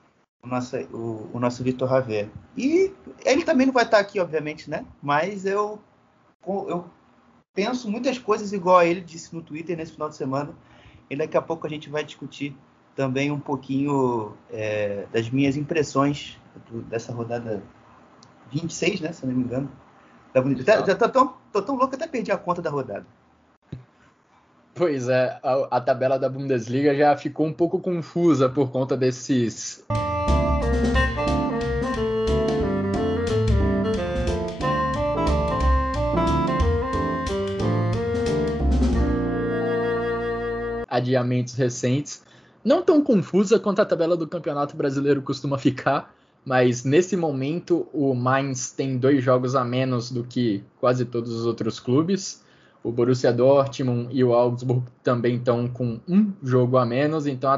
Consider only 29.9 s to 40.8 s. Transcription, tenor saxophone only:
X:1
M:3/4
L:1/16
Q:"Swing" 1/4=181
K:Bblyd
V:1 name="Tenor saxophone"
D8 B,4 | C2 D4 B,4 C2 | A,8 G,2 G,2 | A,2 B,2 A,2 G,4 A,2 |
F,4- F,/2 z3 z/2 C4 | D2 E3/2 C/2 D2 C2 C4 | D2 E4 C2 B,2 C2- | C4 G,4 F,4 |
B,8 z4 | B,12- | B,12 |]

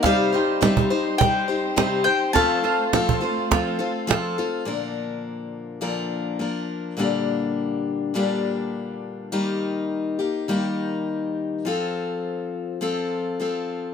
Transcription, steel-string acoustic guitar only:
X:1
M:4/4
L:1/8
Q:1/4=103
K:Bb
V:1 name="Steel-string acoustic guitar"
[C,G,EGc] [EGc] [C,G,EGc] [EGc] [G,EGc] [EGc] [C,G,EGc] [EGc] | [F,CFA] [CFA] [F,CFA] [CFA] [F,CFA] [CFA] [F,CFA] [CFA] | [B,,D,F,B,DB]4 [B,,D,F,B,DB]2 [F,B,DB]2 | [B,,D,G,B,DG]4 [B,,D,G,B,DG]4 |
[E,G,B,EG]3 [B,EG] [E,G,B,EG]4 | [F,CFA]4 [F,CFA]2 [F,CFA]2 |]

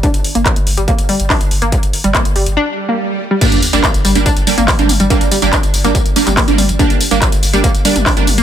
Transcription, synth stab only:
X:1
M:4/4
L:1/16
Q:1/4=142
K:Gm
V:1 name="Synth stab"
z16 | z16 | [G,B,D] z2 [G,B,D] z3 [G,B,D] z2 [G,B,D] z2 [G,B,D] z2 | [G,B,D] z2 [G,B,D] z3 [G,B,D] z2 [G,B,D] z2 [G,B,D] z2 |
[G,B,D] z2 [G,B,D] z3 [G,B,D] z2 [G,B,D] z2 [G,B,D] z2 |]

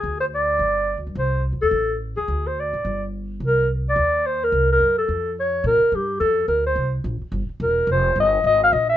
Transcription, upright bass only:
X:1
M:4/4
L:1/8
Q:"Swing" 1/4=214
K:Cm
V:1 name="Upright bass" clef=bass
D,,4 G,,,2- (3G,,, D,, G,, | C,,2- (3C,, E,, =E,, =A,,,3 _E,, | D,,3 A,,, G,,,4 | C,,4 E,,4 |
C,,2 ^F,,2 =F,,4 | B,, z G,,2 F,,2 D,,2 | C,,2 B,,, z G,,, z =E,,,2 | F,,,2 G,,,2 A,,,2 B,,,2 |]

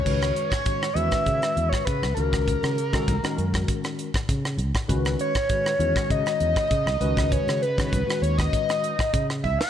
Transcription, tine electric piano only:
X:1
M:4/4
L:1/16
Q:1/4=99
K:C#m
V:1 name="Tine electric piano"
[D,G,CFB]3 z [D,G,CFc] z [D,G,CFB]6 z2 [D,G,CF^A]2- | [D,G,CF^A]2 z [D,G,CF=A] z [D,G,CF^A]6 z4 z | [D,G,CFB]3 z [D,G,CFB] z [D,G,CFc]6 z2 [D,G,CFB]2- | [D,G,CFB]2 z [D,G,CFc] z [D,G,CFB]6 z4 z |]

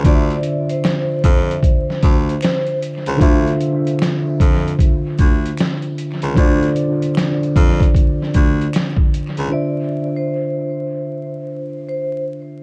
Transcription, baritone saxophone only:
X:1
M:4/4
L:1/16
Q:"Swing 16ths" 1/4=76
K:Dm
V:1 name="Baritone saxophone" clef=bass
D,,2 z4 F,,2 z2 D,,2 z3 ^C,, | D,,2 z4 F,,2 z2 D,,2 z3 ^C,, | D,,2 z4 F,,2 z2 D,,2 z3 ^C,, | z16 |]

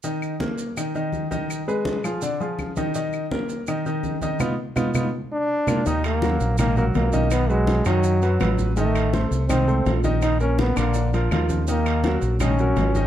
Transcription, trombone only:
X:1
M:4/4
L:1/16
Q:1/4=165
K:Bbphr
V:1 name="Trombone"
z16 | z16 | z16 | z8 z2 =D6 |
[K:Ebm] E2 B,6 B,2 B,2 B,4 | =B,2 A,4 ^F,8 z2 | =A,6 z2 =C4- C z3 | E2 D2 C2 B,4 z6 |
B,6 z2 D8 |]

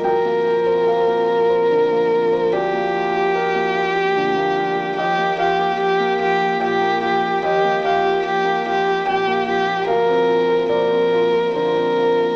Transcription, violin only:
X:1
M:3/4
L:1/8
Q:1/4=73
K:Bbmix
V:1 name="Violin"
B6 | G6 | G G G G G G | G G G G G G |
B2 B2 B2 |]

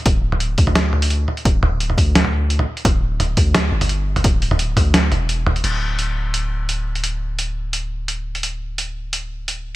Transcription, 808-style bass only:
X:1
M:4/4
L:1/8
Q:1/4=172
K:Cmix
V:1 name="808-style bass" clef=bass
D,,,3 D,,4 z | D,,,3 D,,4 z | D,,,3 D,,2 G,,,3 | D,,,3 D,,2 E,,,3 |
D,,,8- | D,,,8- | D,,,8 |]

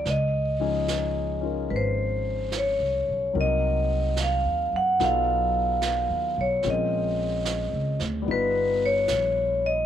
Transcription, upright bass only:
X:1
M:4/4
L:1/8
Q:"Swing" 1/4=73
K:Db
V:1 name="Upright bass" clef=bass
D,,4 A,,,2- (3A,,, C,, _C,, | C,,2- (3C,, E,, G,, =B,,,2- (3B,,, ^D,, B,,, | B,,,2- (3B,,, D,, =D,, =G,,,2 ^A,,,2 |]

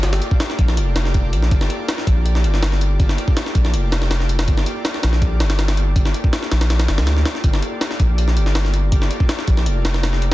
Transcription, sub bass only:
X:1
M:4/4
L:1/16
Q:1/4=162
K:Gm
V:1 name="Sub bass" clef=bass
G,,,2 z4 B,,,2 F,,,6 B,,,2 | G,,,2 z4 B,,,4 G,,,6 | G,,,2 z4 B,,,2 F,,,8 | G,,,2 z4 B,,,4 G,,,6 |
G,,,2 z4 B,,,4 G,,, D,,3 z2 | G,,,2 z4 B,,,4 G,,,6 | G,,,2 z4 B,,,2 F,,,8 |]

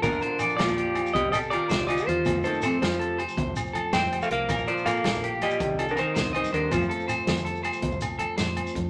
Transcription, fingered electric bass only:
X:1
M:12/8
L:1/8
Q:3/8=108
K:Bb
V:1 name="Fingered electric bass" clef=bass
B,,, z2 B,,,3 C,,3 C,,2 =E,, | F,, z2 F,,3 C,,3 F,,2 C,, | B,,, z2 B,,,3 C,,3 C,,2 E,, | F,, z2 F,,3 C,,3 F,,2 F,, |]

